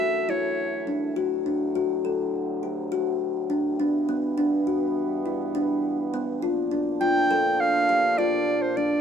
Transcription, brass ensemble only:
0.00 1.13 F#2 medium
0.00 1.13 E3 medium
0.00 1.13 A3 medium
1.14 3.76 D2 medium
1.14 3.76 A2 medium
1.14 3.76 F#3 medium
3.78 6.39 G2 medium
3.78 6.40 E3 medium
3.78 6.40 B3 medium
6.43 9.00 A#2 medium
6.43 9.00 F3 medium
6.43 9.00 D4 medium

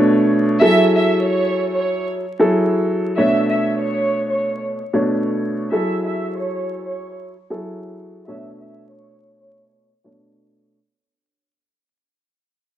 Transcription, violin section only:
0.61 0.90 E5 loud
0.95 1.23 E5 medium
1.25 1.73 C#5 medium
1.76 2.05 C#5 medium
3.19 3.47 E5 loud
3.50 3.78 E5 medium
3.81 4.28 C#5 loud
4.31 4.60 C#5 medium
5.72 6.01 E5 loud
6.04 6.33 E5 medium
6.36 6.83 C#5 medium
6.86 7.15 C#5 medium
8.27 8.56 E5 loud
8.59 8.88 E5 medium
8.91 9.39 C#5 medium
9.42 9.71 C#5 medium

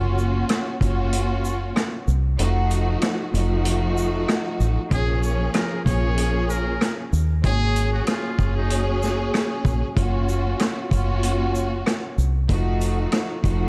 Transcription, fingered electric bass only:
0.00 0.43 F#1 loud
0.81 1.72 F#1 medium
2.08 2.36 C2 loud
2.39 2.95 F1 loud
3.34 4.24 F1 medium
4.60 4.77 A1 medium
4.91 5.48 A#1 loud
5.86 6.77 A#1 loud
7.13 7.41 D#2 loud
7.44 8.00 G#1 loud
8.39 9.29 F#1 loud
9.65 9.82 A#1 loud
9.97 10.53 F#1 loud
10.91 11.82 F#1 medium
12.18 12.46 C2 loud
12.49 13.06 F1 loud
13.44 13.68 F1 medium

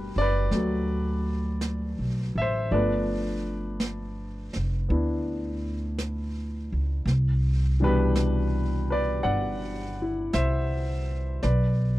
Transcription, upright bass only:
0.00 0.12 G1 medium
0.16 0.48 F#1 medium
0.51 1.93 D2 medium
1.99 2.32 B1 soft
2.35 2.69 A1 medium
2.71 4.51 G1 medium
4.56 4.88 F1 medium
4.90 6.68 D2 medium
6.72 7.04 C#2 medium
7.05 9.20 C2 medium
9.25 10.30 G1 medium
10.34 11.39 C2 medium
11.44 11.98 B1 medium

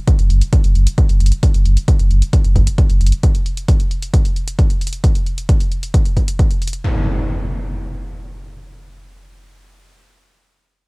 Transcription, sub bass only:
0.19 0.29 F#1 medium
0.30 0.41 F#1 loud
0.64 0.75 F#1 medium
0.75 0.86 F#1 loud
1.09 1.20 F#1 medium
1.20 1.31 F#1 loud
1.54 1.65 F#1 medium
1.65 1.77 F#1 loud
1.99 2.10 F#1 medium
2.11 2.22 F#1 loud
2.45 2.55 F#1 medium
2.56 2.67 F#1 loud
2.90 3.00 F#1 medium
3.01 3.12 F#1 loud

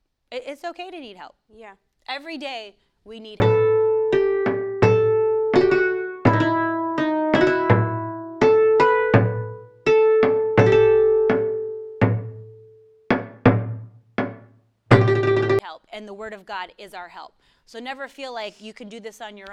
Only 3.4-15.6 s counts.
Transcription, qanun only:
3.40 4.59 A4 medium
3.40 4.14 B4 medium
4.12 5.38 G4 medium
4.83 6.00 A4 medium
5.56 5.67 F#4 medium
5.61 5.77 G4 medium
5.71 7.01 F#4 medium
6.27 6.39 E4 medium
6.33 6.46 D#4 medium
6.40 7.04 E4 medium
6.98 7.41 D#4 medium
7.35 7.46 E4 medium
7.41 8.71 F#4 medium
7.47 8.86 E4 medium
8.41 9.59 A4 medium
8.80 9.90 B4 medium
9.86 10.59 A4 medium
10.59 10.72 A4 medium
10.66 11.92 G4 medium
10.72 14.15 A4 medium
14.93 15.01 G4 medium
15.01 15.07 G4 medium
15.08 15.15 G4 medium
15.15 15.23 G4 medium
15.23 15.27 G4 medium
15.27 15.36 G4 medium
15.36 15.42 G4 medium
15.42 15.49 G4 medium
15.49 15.59 G4 medium

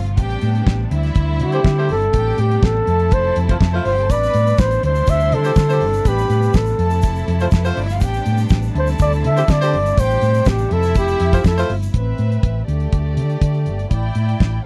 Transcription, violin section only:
0.18 0.66 G4 medium
0.18 0.66 G5 medium
0.91 1.87 E4 medium
0.91 1.87 E5 medium
2.13 2.62 G4 medium
2.13 2.62 G5 medium
2.87 3.71 A4 medium
2.87 3.71 A5 medium
3.77 3.85 E4 medium
3.77 3.85 E5 medium
3.85 3.93 F4 medium
3.85 3.93 F5 medium
3.93 4.02 G4 medium
3.93 4.02 G5 medium
4.02 4.10 A4 medium
4.02 4.10 A5 medium
4.10 4.58 B4 medium
4.10 4.58 B5 medium
4.83 5.79 C5 medium
4.83 5.79 C6 medium
6.05 6.54 B4 medium
6.05 6.53 B5 medium
6.79 7.47 A4 medium
6.79 7.47 A5 medium
7.52 7.61 A3 medium
7.52 7.61 A4 medium
7.61 7.69 B3 medium
7.61 7.69 B4 medium
7.68 7.77 C4 medium
7.68 7.77 C5 medium
7.76 7.85 D4 medium
7.76 7.85 D5 medium
7.84 7.93 E4 medium
7.84 7.93 E5 loud
7.93 8.01 F4 medium
7.93 8.01 F5 medium
8.01 8.49 G4 medium
8.01 8.49 G5 loud
8.75 9.71 A4 medium
8.75 9.71 A5 medium
9.98 10.46 G4 medium
9.98 10.46 G5 loud
10.71 11.67 E4 medium
10.71 11.67 E5 loud
11.94 12.66 C4 medium
11.94 12.66 B4 medium
11.94 12.66 E5 medium
12.67 13.88 A3 medium
12.67 13.88 G4 medium
12.67 13.88 D5 medium
13.91 14.64 E4 medium
13.91 14.64 D5 medium
13.91 14.64 G5 medium

